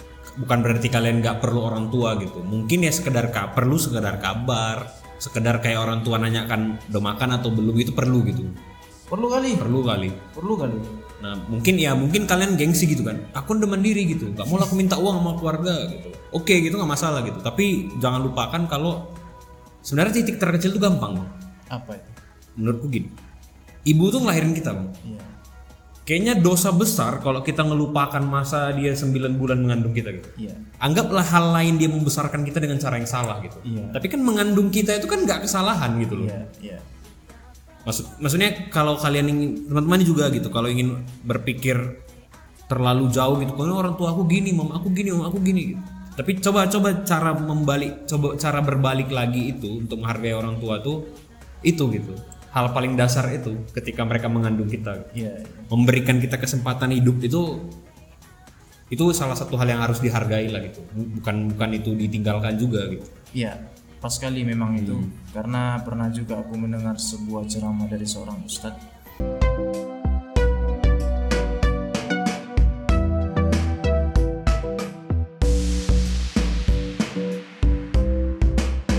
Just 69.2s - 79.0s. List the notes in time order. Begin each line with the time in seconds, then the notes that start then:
Already playing: G3 C4 E4 C5 E5 G5
69.41 C5, kick
69.57 G3 E4 C5
69.73 closed hi-hat
70.05 C2
70.36 B1 F#3 B3 D4 B4 D5 F#5, kick, closed hi-hat
70.83 B1 F#3 D4 B4 D5, kick
71.00 closed hi-hat
71.31 A1 F#3 D4 B4, snare
71.62 F#3 D4 B4 D5, kick, closed hi-hat
71.94 snare
72.10 F#3 D4 B4 F#5
72.26 snare, closed hi-hat
72.57 B1, kick
72.89 E2 E3 G3 E4 B4 E5 G5, kick, closed hi-hat
73.36 E2 G3 E4 B4 D5
73.52 cross-stick, snare, closed hi-hat
73.84 D2 G3 E4 B4 E5
74.15 G3 E4 B4, kick, closed hi-hat
74.47 E5, kick, snare
74.62 G3 E4 B4
74.79 cross-stick, closed hi-hat
75.10 E2
75.41 B1 F#3 D4 B4, kick, closed hi-hat, downlifter
75.89 B1 F#3 D4 B4, kick
76.05 closed hi-hat
76.36 A1 F#3 D4 B4, snare
76.68 F#3 D4 B4, kick, closed hi-hat
77.00 snare
77.15 F#3 D4 B4
77.31 closed hi-hat
77.63 B1 F#3 D4 B4, kick
77.94 C2 G3 E4 C5, kick, closed hi-hat
78.42 C2 G3 E4 C5, kick
78.58 snare, closed hi-hat
78.89 B1 G3 E4 C5, snare